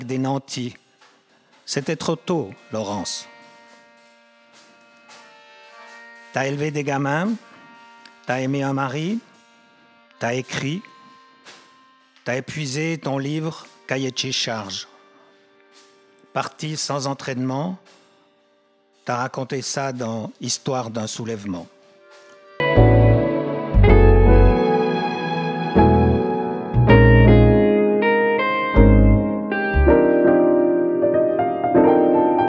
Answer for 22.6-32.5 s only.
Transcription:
Already playing: string section D3 A3 E4 C#5, upright piano E3 B3 C#4 D4 A4, clean electric guitar B4
22.75 upright bass A1, upright piano E3 B3 C#4 D4 F#4
23.74 upright bass G1
23.84 string section E3 B3 G#5, upright piano F#3 A3, clean electric guitar G#4
23.89 upright bass F#1, upright piano B3 E4 G#4, clean electric guitar A4
24.25 upright piano F#3 A3 B3 E4 B4
25.75 upright bass E1, upright piano F#3 A3 B3 E4 G#5
26.74 upright bass B1
26.87 upright bass A#1, upright piano G#3 C4 C#4 D#4 A#4, clean electric guitar A#4
27.24 upright piano G#3 C4 C#4 D#4 F4, clean electric guitar G#4
28.02 clean electric guitar A#4
28.39 clean electric guitar C5
28.74 upright bass G#1, upright piano G#3 C4 C#4 D#4 A#4
29.52 clean electric guitar G4
29.74 upright bass C#2
29.87 upright piano F3 C4 D4 D#4 A#4
30.24 upright piano F3 C4 D4 D#4 G4
31.02 upright piano D5
31.14 upright piano D#5
31.39 upright piano F5
31.64 upright piano F5
31.74 upright piano F3 C4 D4 D#4 A4
31.84 upright piano A#4 G5
32.14 upright piano A5
32.38 upright piano G5

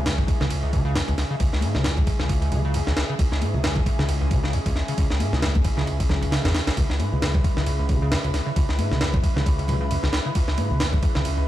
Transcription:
Already playing: picked electric bass C#2, analog synth pad C#3 G#3 E4 G#4
0.05 acid bass C#2, snare, ride
0.18 acid bass C#2, kick, low conga
0.27 acid bass C#2, kick, ride
0.41 picked electric bass C#2, acid bass C#3, snare
0.50 acid bass C#2, ride
0.63 acid bass C#2
0.72 picked electric bass C#2, acid bass C#3, kick, ride
0.85 acid bass C#3
0.95 acid bass C#2, snare, ride
1.08 acid bass C#2, picked electric bass C#2, ride
1.18 acid bass C#2, snare, ride
1.30 acid bass C#3
1.40 acid bass C#2, picked electric bass C#2, kick, ride
1.52 acid bass C#2, snare
1.61 acid bass G#2, ride, high conga
1.75 picked electric bass C#2, acid bass C#3, snare
1.84 acid bass C#2, snare, ride
1.97 acid bass C#2, kick, low conga
2.07 acid bass C#2, kick, ride
2.19 picked electric bass C#2, acid bass C#3, snare
2.29 acid bass C#2, kick, ride
2.41 acid bass C#2, ride
2.51 picked electric bass C#2, acid bass C#3, ride, low conga
2.65 acid bass C#3
2.74 acid bass C#2, ride
2.87 acid bass C#2, picked electric bass C#2, snare
2.97 acid bass C#2, snare, ride
3.09 acid bass C#3
3.19 acid bass C#2, picked electric bass C#2, kick, ride
3.32 acid bass C#2, snare
3.42 acid bass G#2, ride, high conga
3.54 picked electric bass C#2, acid bass C#3
3.64 acid bass C#2, snare, ride
3.76 acid bass C#2, kick, low conga
3.86 acid bass C#2, kick, ride
3.99 picked electric bass C#2, acid bass C#3, snare
4.09 acid bass C#2, ride
4.21 acid bass C#2
4.30 picked electric bass C#2, acid bass C#3, kick, ride
4.43 acid bass C#3, snare
4.53 acid bass C#2, ride
4.66 picked electric bass C#2, acid bass C#2, kick, ride
4.75 acid bass C#2, snare
4.88 acid bass C#3, ride
4.98 acid bass C#2, picked electric bass C#2, kick, ride
5.10 acid bass C#2, snare
5.20 acid bass G#2, ride, high conga
5.33 picked electric bass C#2, acid bass C#3, snare
5.42 acid bass C#2, snare, ride
5.55 acid bass C#2, kick, high conga, low conga
5.64 acid bass C#2, kick, ride
5.77 picked electric bass C#2, acid bass C#3, snare
5.86 acid bass C#2, ride
5.99 acid bass C#2, kick, ride
6.09 acid bass C#2, picked electric bass C#2, snare, low conga
6.21 acid bass B1, ride
6.31 acid bass C#3, snare, ride
6.44 picked electric bass G#1, acid bass E2, snare, ride
6.54 acid bass D#2, snare, ride
6.67 acid bass C#2, snare, ride
6.76 acid bass C#2, picked electric bass C#2, analog synth pad B4, kick, ride
6.90 acid bass C#2, snare
6.99 acid bass G#2, ride, high conga
7.12 picked electric bass C#2, acid bass C#3
7.21 acid bass C#2, snare, ride
7.34 acid bass C#2, kick, low conga
7.44 acid bass C#2, kick, ride
7.57 picked electric bass C#2, acid bass C#3, snare
7.66 acid bass C#2, ride
7.79 acid bass C#2
7.89 picked electric bass C#2, acid bass C#3, kick, ride
8.02 acid bass C#3
8.11 acid bass C#2, snare, ride
8.24 acid bass C#2, picked electric bass C#2, ride
8.34 acid bass C#2, snare, ride
8.46 acid bass C#3
8.56 acid bass C#2, picked electric bass C#2, kick, ride
8.69 acid bass C#2, snare
8.78 acid bass G#2, ride, high conga
8.91 picked electric bass C#2, acid bass C#3, snare
9.01 acid bass C#2, snare, ride
9.14 acid bass C#2, kick, low conga
9.23 acid bass C#2, kick, ride
9.36 picked electric bass C#2, acid bass C#3, snare
9.46 acid bass C#2, kick, ride
9.58 acid bass C#2, ride
9.68 picked electric bass C#2, acid bass C#3, ride, low conga
9.81 acid bass C#3
9.90 acid bass C#2, ride
10.03 acid bass C#2, picked electric bass C#2, snare
10.13 acid bass C#2, snare, ride
10.26 acid bass C#3
10.35 picked electric bass C#2, acid bass C#2, kick, ride
10.48 acid bass C#2, snare
10.57 acid bass G#2, ride, high conga
10.71 picked electric bass C#2, acid bass C#3
10.80 acid bass C#2, snare, ride
10.93 acid bass C#2, kick, low conga
11.03 acid bass C#2, kick, ride
11.15 picked electric bass C#2, acid bass C#3, snare
11.25 acid bass C#2, ride
11.37 acid bass C#2

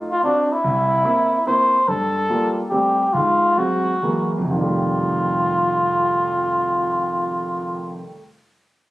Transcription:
Already playing: grand piano A3 D#4 F4
0.12 muted trumpet F4
0.23 grand piano C4 D4 F#4, muted trumpet D4
0.53 muted trumpet E4
0.64 grand piano C2
1.05 grand piano A#3 C4 E4
1.46 grand piano A#3 C4 E4, muted trumpet C5
1.88 grand piano G2, muted trumpet A4
2.29 grand piano G3 A#3 F4
2.70 grand piano G3 A3 C4, muted trumpet G4
3.13 grand piano G#2, muted trumpet F4
3.57 grand piano F#3 G#3 C4, muted trumpet F#4
4.02 grand piano E3 F#3 G#3 A#3
4.38 grand piano F2
4.45 grand piano C3
4.51 grand piano D#3, muted trumpet F4
4.57 grand piano G3
4.63 grand piano A3

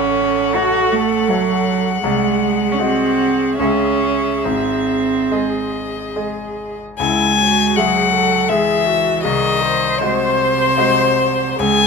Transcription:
Already playing: grand piano A1 A2, cello C#4, viola A4, violin F#5
0.54 grand piano A3 F#4 C#5, cello F#4
0.93 cello A3
1.29 cello F#3, grand piano A3 F#4 C#5
2.03 grand piano C2 C3, cello G#3, viola G#4
2.72 cello C#4
2.79 grand piano G#3 F#4 D#5, cello C4
3.59 grand piano C#2 C#3 G#3 G#4 E5, cello C#4, violin E5
4.45 grand piano G#1 G#2, cello C4
5.31 grand piano G#3 G#4 D#5, violin D#5
6.16 grand piano G#3 G#4 D#5
6.98 grand piano C#2, cello G#3, viola E4, violin G#5
7.38 viola F#4
7.76 cello F#3, grand piano G#3 G#4 E5, viola G#4, violin F#5
8.14 viola A4
8.49 cello E3, grand piano G#3 G#4 E5, viola G#4, violin E5
8.87 viola F#4
9.24 grand piano C2, cello D#3, viola G#4, violin D#5
9.61 viola C5
9.98 cello C3, grand piano G#3 F#4 D#5, violin C5
10.77 grand piano G#3 F#4 D#5
11.59 grand piano C#2, cello G#3, viola G#4, violin G#5

